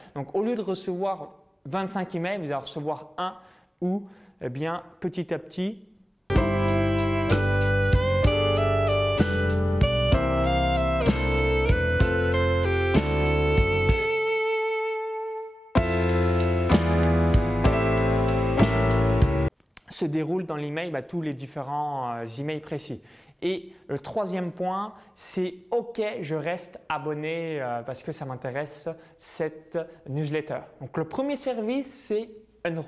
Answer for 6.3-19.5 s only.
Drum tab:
CC |------|------|------|------|
RD |------|------|------|------|
HH |xxxxxx|xxxxxx|xxxxxx|xxxxxx|
SD |---r--|---o--|---o--|---o--|
BD |o----o|o----o|o----o|o----o|

CC |x-----|x-----|------|
RD |------|-xxxxx|xxxxxx|
HH |------|------|------|
SD |------|---o--|---o--|
BD |o-----|o----o|o----o|